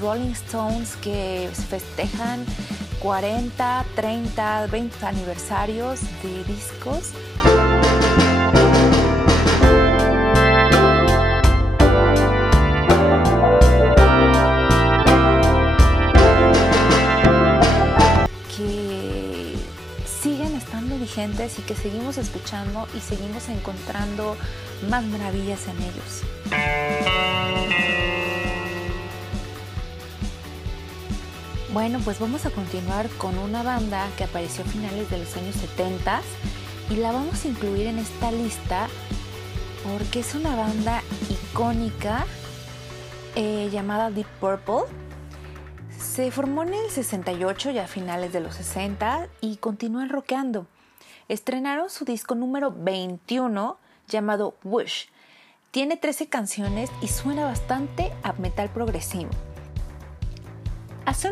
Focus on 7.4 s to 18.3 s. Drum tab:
HH |------------|x-x-x-x-x-x-|x-x-x-x-x-x-|x-x-x-x-x-x-|
SD |o-ooo-ooo-oo|------r-----|------r-----|------r-----|
T2 |------------|------------|------------|------------|
FT |------------|------------|------------|------------|
BD |------------|o---------o-|o---o-----o-|o---------o-|

HH |------------|
SD |o-ooo---o-o-|
T2 |------o-----|
FT |-----------o|
BD |o-----------|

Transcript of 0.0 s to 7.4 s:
Rolling Stones que festejan 40, 30, 20 aniversarios de discos